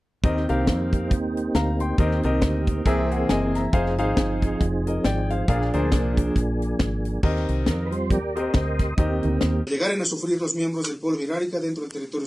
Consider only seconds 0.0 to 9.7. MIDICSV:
0, 0, Header, 1, 5, 480
1, 0, Start_track
1, 0, Key_signature, -3, "major"
1, 0, Tempo, 437318
1, 260, Time_signature, 4, 2, 24, 8
1, 10610, End_track
2, 0, Start_track
2, 0, Title_t, "Grand piano"
2, 0, Program_c, 0, 0
2, 260, Note_on_c, 0, 60, 82
2, 262, Note_on_c, 0, 67, 72
2, 263, Note_on_c, 0, 51, 69
2, 265, Note_on_c, 0, 70, 72
2, 266, Note_on_c, 0, 75, 86
2, 470, Note_off_c, 0, 60, 0
2, 471, Note_off_c, 0, 67, 0
2, 472, Note_off_c, 0, 70, 0
2, 473, Note_off_c, 0, 75, 0
2, 538, Note_on_c, 0, 60, 80
2, 538, Note_on_c, 0, 67, 72
2, 542, Note_on_c, 0, 70, 72
2, 546, Note_on_c, 0, 77, 79
2, 977, Note_off_c, 0, 51, 0
2, 1217, Note_off_c, 0, 60, 0
2, 1217, Note_off_c, 0, 67, 0
2, 1219, Note_off_c, 0, 70, 0
2, 1220, Note_off_c, 0, 77, 0
2, 1700, Note_on_c, 0, 82, 67
2, 1708, Note_on_c, 0, 77, 55
2, 1965, Note_off_c, 0, 82, 0
2, 1970, Note_off_c, 0, 77, 0
2, 1982, Note_on_c, 0, 84, 55
2, 1989, Note_on_c, 0, 79, 48
2, 2180, Note_on_c, 0, 60, 80
2, 2181, Note_on_c, 0, 51, 69
2, 2181, Note_on_c, 0, 67, 75
2, 2185, Note_on_c, 0, 70, 73
2, 2187, Note_on_c, 0, 75, 83
2, 2389, Note_off_c, 0, 60, 0
2, 2389, Note_off_c, 0, 67, 0
2, 2391, Note_off_c, 0, 70, 0
2, 2392, Note_off_c, 0, 75, 0
2, 2436, Note_off_c, 0, 84, 0
2, 2440, Note_off_c, 0, 79, 0
2, 2458, Note_on_c, 0, 60, 68
2, 2464, Note_on_c, 0, 67, 70
2, 2465, Note_on_c, 0, 70, 76
2, 2468, Note_on_c, 0, 75, 83
2, 2895, Note_off_c, 0, 51, 0
2, 3122, Note_off_c, 0, 60, 0
2, 3124, Note_off_c, 0, 70, 0
2, 3138, Note_off_c, 0, 67, 0
2, 3139, Note_on_c, 0, 60, 95
2, 3139, Note_on_c, 0, 68, 85
2, 3141, Note_off_c, 0, 75, 0
2, 3141, Note_on_c, 0, 70, 73
2, 3143, Note_on_c, 0, 48, 69
2, 3146, Note_on_c, 0, 76, 86
2, 3420, Note_on_c, 0, 78, 51
2, 3422, Note_off_c, 0, 76, 0
2, 3427, Note_on_c, 0, 72, 46
2, 3608, Note_off_c, 0, 78, 0
2, 3611, Note_off_c, 0, 72, 0
2, 3618, Note_on_c, 0, 80, 68
2, 3626, Note_on_c, 0, 75, 65
2, 3856, Note_off_c, 0, 48, 0
2, 3884, Note_off_c, 0, 80, 0
2, 3888, Note_off_c, 0, 75, 0
2, 3903, Note_on_c, 0, 82, 57
2, 3913, Note_on_c, 0, 76, 47
2, 3938, Note_off_c, 0, 60, 0
2, 3938, Note_off_c, 0, 68, 0
2, 3939, Note_off_c, 0, 70, 0
2, 4096, Note_on_c, 0, 63, 75
2, 4097, Note_on_c, 0, 68, 75
2, 4099, Note_on_c, 0, 72, 81
2, 4102, Note_on_c, 0, 77, 88
2, 4306, Note_off_c, 0, 63, 0
2, 4307, Note_off_c, 0, 68, 0
2, 4308, Note_off_c, 0, 72, 0
2, 4309, Note_off_c, 0, 77, 0
2, 4356, Note_off_c, 0, 82, 0
2, 4361, Note_off_c, 0, 76, 0
2, 4376, Note_on_c, 0, 63, 79
2, 4378, Note_on_c, 0, 68, 77
2, 4380, Note_on_c, 0, 72, 73
2, 4381, Note_on_c, 0, 77, 84
2, 5055, Note_off_c, 0, 63, 0
2, 5056, Note_off_c, 0, 68, 0
2, 5057, Note_off_c, 0, 72, 0
2, 5057, Note_off_c, 0, 77, 0
2, 5346, Note_on_c, 0, 75, 57
2, 5349, Note_on_c, 0, 70, 45
2, 5531, Note_off_c, 0, 75, 0
2, 5533, Note_off_c, 0, 70, 0
2, 5542, Note_on_c, 0, 79, 65
2, 5549, Note_on_c, 0, 74, 55
2, 5806, Note_off_c, 0, 79, 0
2, 5810, Note_off_c, 0, 74, 0
2, 5822, Note_on_c, 0, 77, 58
2, 5828, Note_on_c, 0, 72, 48
2, 6009, Note_off_c, 0, 77, 0
2, 6017, Note_on_c, 0, 62, 80
2, 6020, Note_on_c, 0, 68, 67
2, 6023, Note_on_c, 0, 46, 71
2, 6025, Note_on_c, 0, 70, 65
2, 6025, Note_on_c, 0, 77, 84
2, 6227, Note_off_c, 0, 62, 0
2, 6229, Note_off_c, 0, 68, 0
2, 6231, Note_off_c, 0, 70, 0
2, 6231, Note_off_c, 0, 77, 0
2, 6279, Note_off_c, 0, 72, 0
2, 6295, Note_on_c, 0, 62, 73
2, 6298, Note_on_c, 0, 68, 66
2, 6303, Note_on_c, 0, 70, 70
2, 6304, Note_on_c, 0, 72, 86
2, 6737, Note_off_c, 0, 46, 0
2, 6975, Note_off_c, 0, 62, 0
2, 6976, Note_off_c, 0, 68, 0
2, 6979, Note_off_c, 0, 70, 0
2, 6979, Note_off_c, 0, 72, 0
2, 7937, Note_on_c, 0, 51, 68
2, 7937, Note_on_c, 0, 60, 71
2, 7938, Note_on_c, 0, 67, 67
2, 7938, Note_on_c, 0, 70, 78
2, 7941, Note_on_c, 0, 75, 79
2, 8656, Note_off_c, 0, 51, 0
2, 8698, Note_off_c, 0, 60, 0
2, 8698, Note_off_c, 0, 67, 0
2, 8699, Note_off_c, 0, 70, 0
2, 8700, Note_off_c, 0, 75, 0
2, 9176, Note_on_c, 0, 60, 64
2, 9180, Note_on_c, 0, 67, 57
2, 9184, Note_on_c, 0, 70, 57
2, 9186, Note_on_c, 0, 75, 65
2, 9708, Note_off_c, 0, 60, 0
2, 9710, Note_off_c, 0, 67, 0
2, 9712, Note_off_c, 0, 70, 0
2, 9713, Note_off_c, 0, 75, 0
2, 9856, Note_on_c, 0, 60, 64
2, 9859, Note_on_c, 0, 67, 64
2, 9860, Note_on_c, 0, 70, 58
2, 9861, Note_on_c, 0, 51, 59
2, 9866, Note_on_c, 0, 75, 75
2, 10579, Note_off_c, 0, 51, 0
2, 10610, Note_off_c, 0, 60, 0
2, 10610, Note_off_c, 0, 67, 0
2, 10610, Note_off_c, 0, 70, 0
2, 10610, Note_off_c, 0, 75, 0
2, 10610, End_track
3, 0, Start_track
3, 0, Title_t, "Tonewheel organ"
3, 0, Program_c, 1, 16
3, 264, Note_on_c, 1, 58, 58
3, 265, Note_on_c, 1, 67, 73
3, 267, Note_on_c, 1, 63, 63
3, 269, Note_on_c, 1, 60, 61
3, 2160, Note_off_c, 1, 67, 0
3, 2195, Note_on_c, 1, 67, 70
3, 3111, Note_off_c, 1, 63, 0
3, 3136, Note_off_c, 1, 67, 0
3, 3139, Note_on_c, 1, 68, 75
3, 3140, Note_on_c, 1, 52, 68
3, 4060, Note_off_c, 1, 58, 0
3, 4088, Note_off_c, 1, 52, 0
3, 4089, Note_on_c, 1, 53, 72
3, 4093, Note_on_c, 1, 63, 59
3, 5977, Note_off_c, 1, 60, 0
3, 5989, Note_off_c, 1, 68, 0
3, 5996, Note_off_c, 1, 63, 0
3, 6014, Note_on_c, 1, 58, 67
3, 6015, Note_on_c, 1, 68, 71
3, 6021, Note_on_c, 1, 62, 61
3, 7896, Note_off_c, 1, 53, 0
3, 7918, Note_off_c, 1, 58, 0
3, 7918, Note_off_c, 1, 68, 0
3, 7921, Note_off_c, 1, 62, 0
3, 8412, Note_on_c, 1, 70, 89
3, 8627, Note_on_c, 1, 71, 66
3, 8633, Note_off_c, 1, 70, 0
3, 8683, Note_on_c, 1, 53, 41
3, 8687, Note_on_c, 1, 72, 69
3, 8691, Note_on_c, 1, 55, 38
3, 8699, Note_off_c, 1, 71, 0
3, 8699, Note_on_c, 1, 60, 52
3, 8887, Note_on_c, 1, 74, 98
3, 8896, Note_on_c, 1, 67, 62
3, 8898, Note_on_c, 1, 70, 69
3, 8899, Note_off_c, 1, 72, 0
3, 8987, Note_off_c, 1, 53, 0
3, 8992, Note_off_c, 1, 55, 0
3, 8996, Note_off_c, 1, 60, 0
3, 9158, Note_off_c, 1, 67, 0
3, 9170, Note_on_c, 1, 75, 103
3, 9171, Note_on_c, 1, 67, 75
3, 9172, Note_on_c, 1, 72, 78
3, 9183, Note_off_c, 1, 74, 0
3, 9812, Note_off_c, 1, 67, 0
3, 9812, Note_off_c, 1, 72, 0
3, 9816, Note_off_c, 1, 70, 0
3, 9845, Note_on_c, 1, 51, 61
3, 9855, Note_on_c, 1, 58, 57
3, 9860, Note_on_c, 1, 63, 55
3, 9861, Note_on_c, 1, 60, 59
3, 9863, Note_on_c, 1, 67, 79
3, 9876, Note_off_c, 1, 75, 0
3, 10195, Note_off_c, 1, 51, 0
3, 10203, Note_off_c, 1, 63, 0
3, 10610, Note_off_c, 1, 58, 0
3, 10610, Note_off_c, 1, 60, 0
3, 10610, Note_off_c, 1, 67, 0
3, 10610, End_track
4, 0, Start_track
4, 0, Title_t, "Fingered electric bass"
4, 0, Program_c, 2, 33
4, 261, Note_on_c, 2, 39, 93
4, 499, Note_off_c, 2, 39, 0
4, 544, Note_on_c, 2, 36, 79
4, 745, Note_on_c, 2, 41, 76
4, 761, Note_off_c, 2, 36, 0
4, 1220, Note_off_c, 2, 41, 0
4, 1220, Note_on_c, 2, 39, 92
4, 1627, Note_off_c, 2, 39, 0
4, 1699, Note_on_c, 2, 38, 82
4, 2106, Note_off_c, 2, 38, 0
4, 2176, Note_on_c, 2, 39, 100
4, 2415, Note_off_c, 2, 39, 0
4, 2463, Note_on_c, 2, 36, 78
4, 2630, Note_off_c, 2, 36, 0
4, 2660, Note_on_c, 2, 38, 81
4, 3066, Note_off_c, 2, 38, 0
4, 3136, Note_on_c, 2, 36, 80
4, 3544, Note_off_c, 2, 36, 0
4, 3622, Note_on_c, 2, 30, 75
4, 4027, Note_off_c, 2, 30, 0
4, 4097, Note_on_c, 2, 29, 89
4, 4386, Note_off_c, 2, 29, 0
4, 4386, Note_on_c, 2, 32, 77
4, 4552, Note_off_c, 2, 32, 0
4, 4580, Note_on_c, 2, 31, 78
4, 4987, Note_off_c, 2, 31, 0
4, 5058, Note_on_c, 2, 29, 83
4, 5465, Note_off_c, 2, 29, 0
4, 5542, Note_on_c, 2, 32, 96
4, 5948, Note_off_c, 2, 32, 0
4, 6019, Note_on_c, 2, 34, 101
4, 6257, Note_off_c, 2, 34, 0
4, 6302, Note_on_c, 2, 38, 76
4, 6469, Note_off_c, 2, 38, 0
4, 6501, Note_on_c, 2, 36, 72
4, 6908, Note_off_c, 2, 36, 0
4, 6979, Note_on_c, 2, 34, 70
4, 7387, Note_off_c, 2, 34, 0
4, 7465, Note_on_c, 2, 32, 80
4, 7870, Note_off_c, 2, 32, 0
4, 7938, Note_on_c, 2, 39, 85
4, 8177, Note_off_c, 2, 39, 0
4, 8223, Note_on_c, 2, 36, 81
4, 8429, Note_on_c, 2, 41, 70
4, 8445, Note_off_c, 2, 36, 0
4, 8897, Note_off_c, 2, 41, 0
4, 8897, Note_on_c, 2, 39, 82
4, 9306, Note_off_c, 2, 39, 0
4, 9378, Note_on_c, 2, 38, 86
4, 9788, Note_off_c, 2, 38, 0
4, 9856, Note_on_c, 2, 39, 92
4, 10097, Note_off_c, 2, 39, 0
4, 10148, Note_on_c, 2, 38, 78
4, 10315, Note_off_c, 2, 38, 0
4, 10347, Note_on_c, 2, 39, 82
4, 10610, Note_off_c, 2, 39, 0
4, 10610, End_track
5, 0, Start_track
5, 0, Title_t, "Drums"
5, 259, Note_on_c, 9, 36, 108
5, 264, Note_on_c, 9, 42, 77
5, 369, Note_off_c, 9, 36, 0
5, 374, Note_off_c, 9, 42, 0
5, 406, Note_on_c, 9, 38, 33
5, 516, Note_off_c, 9, 38, 0
5, 535, Note_on_c, 9, 42, 69
5, 645, Note_off_c, 9, 42, 0
5, 739, Note_on_c, 9, 38, 104
5, 742, Note_on_c, 9, 36, 77
5, 744, Note_on_c, 9, 42, 94
5, 848, Note_off_c, 9, 38, 0
5, 851, Note_off_c, 9, 36, 0
5, 854, Note_off_c, 9, 42, 0
5, 1018, Note_on_c, 9, 36, 70
5, 1024, Note_on_c, 9, 42, 70
5, 1128, Note_off_c, 9, 36, 0
5, 1134, Note_off_c, 9, 42, 0
5, 1219, Note_on_c, 9, 36, 88
5, 1226, Note_on_c, 9, 42, 81
5, 1328, Note_off_c, 9, 36, 0
5, 1336, Note_off_c, 9, 42, 0
5, 1504, Note_on_c, 9, 42, 67
5, 1614, Note_off_c, 9, 42, 0
5, 1699, Note_on_c, 9, 38, 92
5, 1703, Note_on_c, 9, 42, 79
5, 1808, Note_off_c, 9, 38, 0
5, 1813, Note_off_c, 9, 42, 0
5, 1975, Note_on_c, 9, 42, 64
5, 2085, Note_off_c, 9, 42, 0
5, 2176, Note_on_c, 9, 36, 103
5, 2177, Note_on_c, 9, 42, 78
5, 2286, Note_off_c, 9, 36, 0
5, 2287, Note_off_c, 9, 42, 0
5, 2318, Note_on_c, 9, 38, 32
5, 2428, Note_off_c, 9, 38, 0
5, 2450, Note_on_c, 9, 42, 72
5, 2560, Note_off_c, 9, 42, 0
5, 2653, Note_on_c, 9, 38, 104
5, 2658, Note_on_c, 9, 36, 85
5, 2658, Note_on_c, 9, 42, 94
5, 2763, Note_off_c, 9, 38, 0
5, 2768, Note_off_c, 9, 36, 0
5, 2768, Note_off_c, 9, 42, 0
5, 2934, Note_on_c, 9, 36, 78
5, 2937, Note_on_c, 9, 42, 66
5, 3044, Note_off_c, 9, 36, 0
5, 3046, Note_off_c, 9, 42, 0
5, 3135, Note_on_c, 9, 36, 89
5, 3140, Note_on_c, 9, 42, 78
5, 3245, Note_off_c, 9, 36, 0
5, 3250, Note_off_c, 9, 42, 0
5, 3417, Note_on_c, 9, 42, 67
5, 3527, Note_off_c, 9, 42, 0
5, 3614, Note_on_c, 9, 38, 95
5, 3619, Note_on_c, 9, 42, 78
5, 3724, Note_off_c, 9, 38, 0
5, 3728, Note_off_c, 9, 42, 0
5, 3896, Note_on_c, 9, 38, 35
5, 3897, Note_on_c, 9, 42, 66
5, 4006, Note_off_c, 9, 38, 0
5, 4006, Note_off_c, 9, 42, 0
5, 4095, Note_on_c, 9, 36, 111
5, 4095, Note_on_c, 9, 42, 72
5, 4204, Note_off_c, 9, 36, 0
5, 4205, Note_off_c, 9, 42, 0
5, 4238, Note_on_c, 9, 38, 31
5, 4347, Note_off_c, 9, 38, 0
5, 4371, Note_on_c, 9, 42, 74
5, 4481, Note_off_c, 9, 42, 0
5, 4575, Note_on_c, 9, 38, 111
5, 4578, Note_on_c, 9, 36, 82
5, 4581, Note_on_c, 9, 42, 83
5, 4685, Note_off_c, 9, 38, 0
5, 4688, Note_off_c, 9, 36, 0
5, 4690, Note_off_c, 9, 42, 0
5, 4855, Note_on_c, 9, 36, 72
5, 4860, Note_on_c, 9, 42, 71
5, 4965, Note_off_c, 9, 36, 0
5, 4970, Note_off_c, 9, 42, 0
5, 5056, Note_on_c, 9, 36, 87
5, 5063, Note_on_c, 9, 42, 77
5, 5166, Note_off_c, 9, 36, 0
5, 5172, Note_off_c, 9, 42, 0
5, 5343, Note_on_c, 9, 42, 70
5, 5453, Note_off_c, 9, 42, 0
5, 5537, Note_on_c, 9, 38, 90
5, 5542, Note_on_c, 9, 42, 79
5, 5647, Note_off_c, 9, 38, 0
5, 5651, Note_off_c, 9, 42, 0
5, 5820, Note_on_c, 9, 42, 59
5, 5930, Note_off_c, 9, 42, 0
5, 6017, Note_on_c, 9, 36, 108
5, 6019, Note_on_c, 9, 42, 86
5, 6127, Note_off_c, 9, 36, 0
5, 6129, Note_off_c, 9, 42, 0
5, 6162, Note_on_c, 9, 38, 31
5, 6272, Note_off_c, 9, 38, 0
5, 6294, Note_on_c, 9, 42, 63
5, 6404, Note_off_c, 9, 42, 0
5, 6495, Note_on_c, 9, 38, 101
5, 6500, Note_on_c, 9, 36, 81
5, 6501, Note_on_c, 9, 42, 91
5, 6605, Note_off_c, 9, 38, 0
5, 6610, Note_off_c, 9, 36, 0
5, 6610, Note_off_c, 9, 42, 0
5, 6776, Note_on_c, 9, 36, 76
5, 6778, Note_on_c, 9, 42, 66
5, 6886, Note_off_c, 9, 36, 0
5, 6888, Note_off_c, 9, 42, 0
5, 6979, Note_on_c, 9, 36, 80
5, 6985, Note_on_c, 9, 42, 81
5, 7088, Note_off_c, 9, 36, 0
5, 7094, Note_off_c, 9, 42, 0
5, 7264, Note_on_c, 9, 42, 66
5, 7374, Note_off_c, 9, 42, 0
5, 7457, Note_on_c, 9, 38, 95
5, 7462, Note_on_c, 9, 36, 89
5, 7462, Note_on_c, 9, 42, 80
5, 7567, Note_off_c, 9, 38, 0
5, 7571, Note_off_c, 9, 42, 0
5, 7572, Note_off_c, 9, 36, 0
5, 7738, Note_on_c, 9, 42, 66
5, 7848, Note_off_c, 9, 42, 0
5, 7937, Note_on_c, 9, 49, 91
5, 7938, Note_on_c, 9, 36, 104
5, 8047, Note_off_c, 9, 36, 0
5, 8047, Note_off_c, 9, 49, 0
5, 8079, Note_on_c, 9, 38, 37
5, 8189, Note_off_c, 9, 38, 0
5, 8215, Note_on_c, 9, 42, 71
5, 8324, Note_off_c, 9, 42, 0
5, 8412, Note_on_c, 9, 38, 102
5, 8417, Note_on_c, 9, 42, 88
5, 8522, Note_off_c, 9, 38, 0
5, 8527, Note_off_c, 9, 42, 0
5, 8695, Note_on_c, 9, 42, 67
5, 8804, Note_off_c, 9, 42, 0
5, 8895, Note_on_c, 9, 36, 84
5, 8899, Note_on_c, 9, 42, 76
5, 9005, Note_off_c, 9, 36, 0
5, 9009, Note_off_c, 9, 42, 0
5, 9181, Note_on_c, 9, 42, 65
5, 9290, Note_off_c, 9, 42, 0
5, 9370, Note_on_c, 9, 38, 102
5, 9375, Note_on_c, 9, 42, 76
5, 9379, Note_on_c, 9, 36, 96
5, 9480, Note_off_c, 9, 38, 0
5, 9484, Note_off_c, 9, 42, 0
5, 9489, Note_off_c, 9, 36, 0
5, 9651, Note_on_c, 9, 38, 31
5, 9652, Note_on_c, 9, 36, 80
5, 9652, Note_on_c, 9, 42, 59
5, 9761, Note_off_c, 9, 38, 0
5, 9762, Note_off_c, 9, 36, 0
5, 9762, Note_off_c, 9, 42, 0
5, 9853, Note_on_c, 9, 42, 79
5, 9854, Note_on_c, 9, 36, 116
5, 9963, Note_off_c, 9, 42, 0
5, 9964, Note_off_c, 9, 36, 0
5, 10127, Note_on_c, 9, 42, 71
5, 10237, Note_off_c, 9, 42, 0
5, 10327, Note_on_c, 9, 38, 105
5, 10332, Note_on_c, 9, 42, 87
5, 10436, Note_off_c, 9, 38, 0
5, 10442, Note_off_c, 9, 42, 0
5, 10610, End_track
0, 0, End_of_file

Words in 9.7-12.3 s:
llegaren a sufrir los miembros del pueblo virárica dentro del territorio